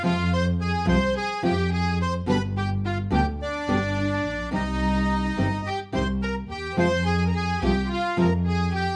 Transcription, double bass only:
\new Staff \with { instrumentName = "Double bass" } { \clef bass \time 4/4 \key f \dorian \tempo 4 = 107 f,4. c,8 r8 f,4. | g,,4. d,8 r8 g,,4 bes,,8 | c,4. g,,8 r8 c,4 ees,8 | f,4. c,8 r8 f,4. | }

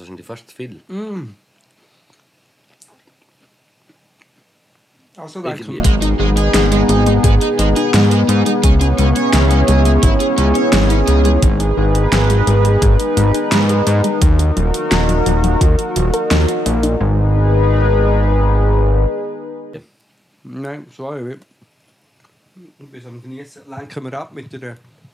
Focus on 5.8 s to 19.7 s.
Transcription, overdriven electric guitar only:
\new Staff \with { instrumentName = "Overdriven electric guitar" } { \time 4/4 \key gis \minor \tempo 4 = 86 gis16 dis'16 gis16 gis'16 gis16 gis16 dis'16 dis'16 b16 dis'16 gis16 gis'16 gis'16 gis16 dis'16 dis'16 | cis'16 gis'16 cis'16 cis''16 cis'16 cis'16 gis'16 gis'16 e'16 gis'16 cis'16 cis''16 cis''16 cis'16 gis'16 gis'16 | r1 | r1 |
r1 | }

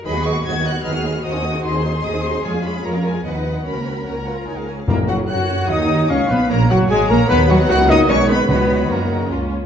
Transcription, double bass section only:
\new Staff \with { instrumentName = "Double bass section" } { \clef bass \time 3/4 \key fis \major \tempo 4 = 150 dis,4 dis,4 dis,4 | dis,4 dis,4 dis,4 | eis,4 eis,4 dis,4 | cis,4 cis,4 cis,4 |
ais,,8 fis,,8 fis,4 dis,4 | cis,8 b,,8 ais,,8 fis,,8 gis,,8 ais,,8 | dis,4 cis,4 b,,4 | cis,4 fis,4 cis,4 | }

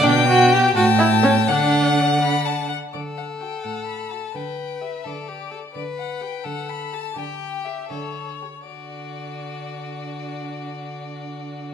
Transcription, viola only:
\new Staff \with { instrumentName = "Viola" } { \time 6/8 \key d \major \tempo 4. = 83 d'8 fis'8 g'8 fis'8 e'8 cis'8 | d'4. r4. | r4 fis'8 r4 fis'8 | r4 g'8 r4 g'8 |
r4 g'8 r4 g'8 | r4 g'8 r4 g'8 | d'2.~ | d'2. | }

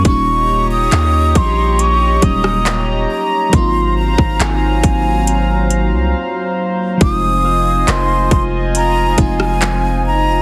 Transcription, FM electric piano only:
\new Staff \with { instrumentName = "FM electric piano" } { \time 4/4 \key ees \dorian \tempo 4 = 69 <g bes des' ees' f'>2~ <g bes des' ees' f'>8 <ges g bes des' ees' f'>4. | <ges bes c' ees' f'>1 | <f aes c' ees' f'>2~ <f aes c' ees' f'>8 <f aes c' ees' f'>4. | }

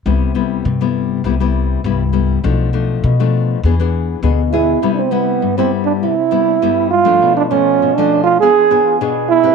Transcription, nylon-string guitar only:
\new Staff \with { instrumentName = "Nylon-string guitar" } { \time 4/4 \key c \major \tempo 4 = 101 << { <g b e'>8 <g b e'>8 r16 <g b e'>8. <g b e'>16 <g b e'>8. <g b e'>16 r16 <g b e'>8 | <f a d'>8 <f a d'>8. <f a d'>8. <b d' gis'>16 <b d' gis'>8. <b d' gis'>16 r16 <b d' gis'>8 | <g b e'>16 r16 <g b e'>8. <g b e'>4 r16 <g b e'>8 <g b e'>8 r16 <f a d'>16~ | <f a d'>8 <f a>8. <f a d'>8. <b d' gis'>8 <b d' gis'>8 <b d' gis'>8 r16 <c' g' b'>16 | } \\ { c4 g,4 c4 g,4 | b,4 b,4 e4 b,4 | c4 g,4 c4 g,4 | b,4 b,4 e4 b,4 | } >> }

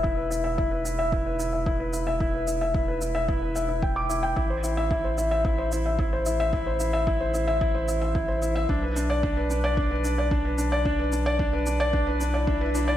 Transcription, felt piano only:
\new Staff \with { instrumentName = "Felt piano" } { \time 4/4 \key a \dorian \tempo 4 = 111 e'16 b'16 e'16 e''16 e'16 b'16 e'16 e''16 e'16 b'16 e'16 e''16 e'16 b'16 e'16 e''16 | e'16 b'16 e'16 e''16 e'16 b'16 e'16 e''16 e'16 b'16 e''16 e'16 g''16 d'''16 e'16 g''16 | e'16 c''16 e'16 e''16 e'16 c''16 e'16 e''16 e'16 c''16 e'16 e''16 e'16 c''16 e'16 e''16 | e'16 c''16 e'16 e''16 e'16 c''16 e'16 e''16 e'16 c''16 e'16 e''16 e'16 c''16 e'16 e''16 |
d'16 b'16 d'16 d''16 d'16 b'16 d'16 d''16 d'16 b'16 d'16 d''16 d'16 b'16 d'16 d''16 | d'16 b'16 d'16 d''16 d'16 b'16 d'16 d''16 d'16 b'16 d'16 d''16 d'16 b'16 d'16 d''16 | }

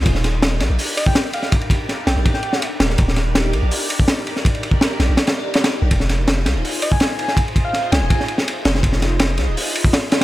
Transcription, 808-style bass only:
\new Staff \with { instrumentName = "808-style bass" } { \clef bass \time 4/4 \key ees \major \tempo 4 = 164 ees,,4. bes,,16 bes,,16 r2 | r4. bes,,16 bes,,16 r4. ees,,8 | ees,,4. bes,,16 bes,,16 r2 | r4. bes,,16 bes,,16 r4. r16 bes,,16 |
f,,4. c,16 ees,,16 r2 | r4. c,16 ees,,16 r4. f,,8 | f,,4. c,16 ees,,16 r2 | }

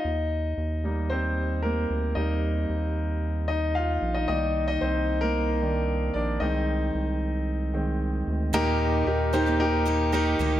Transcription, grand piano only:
<<
  \new Staff \with { instrumentName = "Grand piano" } { \time 4/4 \key c \minor \tempo 4 = 113 <ees' ees''>2 <c' c''>4 <bes bes'>4 | ees''4 r4. <ees' ees''>8 <f' f''>8. <ees' ees''>16 | <ees' ees''>8. <ees' ees''>16 <c' c''>8. <bes bes'>4.~ <bes bes'>16 <d' d''>8 | <ees' ees''>2. r4 |
<ees' g' bes'>4 <ees' g' bes'>8 <ees' g' c''>8 <ees' g' bes'>4 <ees' g' bes'>4 | }
  \new Staff \with { instrumentName = "Grand piano" } { \time 4/4 \key c \minor r4. <g bes ees'>4. r4 | <g bes ees'>8 r2. r8 | <ees bes d''>2~ <ees bes d''>8 <ees bes d'>8 r4 | <ees aes c'>4. r4 <ees aes c'>8 r4 |
bes,4. r2 r8 | }
>>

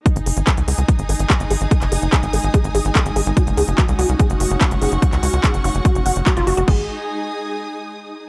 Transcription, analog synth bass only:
\new Staff \with { instrumentName = "Analog synth bass" } { \clef bass \time 4/4 \key fis \dorian \tempo 4 = 145 r16 gis,,16 fis,,16 gis,,16 r16 cis,16 cis,16 cis,16 r16 gis,,16 gis,,16 gis,,16 r16 gis,,16 gis,,16 gis,,16 | r16 fis,,16 fis,,16 fis,,16 r16 gis,,16 gis,,16 gis,,16 r16 gis,,16 gis,,16 gis,,16 r16 gis,,16 gis,,16 gis,,16 | r16 fis,,16 cis,16 fis,,16 r16 bis,,16 bis,,16 bis,,16 r16 fis,,16 fis,,16 fis,,16 r16 fis,,16 fis,,16 fis,,16 | r16 cis,16 cis,16 cis,16 r16 fis,,16 fis,,16 fis,,16 r16 fis,,16 fis,,16 fis,,16 r16 fis,,16 fis,,16 fis,,16 |
gis,,8 r2. r8 | }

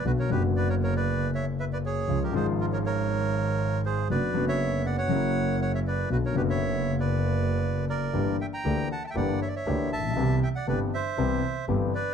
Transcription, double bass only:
\new Staff \with { instrumentName = "Double bass" } { \clef bass \time 4/4 \key b \minor \tempo 4 = 119 b,,8 fis,,2.~ fis,,8 | cis,8 gis,,2.~ gis,,8 | fis,,8 fis,,4. fis,,2 | b,,8 fis,,2.~ fis,,8 |
\key g \lydian g,,8 r8 d,8 r8 g,,8 r8 d,8 bes,,8 | c,8 r8 g,,8 r8 c,8 r8 g,,8 r8 | }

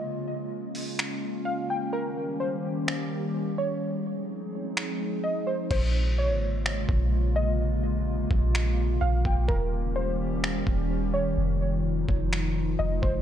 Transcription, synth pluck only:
\new Staff \with { instrumentName = "Synth pluck" } { \time 4/4 \key bes \dorian \tempo 4 = 127 r2. f''8 g''8 | bes'4 c''2~ c''8 des''8 | r2. ees''8 c''8 | c''4 des''2~ des''8 ees''8 |
r2. f''8 g''8 | bes'4 c''2~ c''8 des''8 | r2. ees''8 c''8 | }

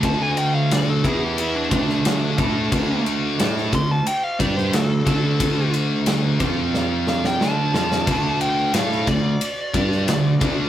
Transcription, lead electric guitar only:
\new Staff \with { instrumentName = "Lead electric guitar" } { \time 4/4 \key d \minor \tempo 4 = 90 a''16 gis''16 g''16 f''16 d''16 a'16 gis'16 g'16 e'16 d'16 d'4.~ | d'8 r4 c'''16 a''16 g''16 f''16 d''16 c''16 a'8 a'8~ | a'8 r2 f''16 g''16 a''4~ | a''8 g''8 f''8 d''2~ d''8 | }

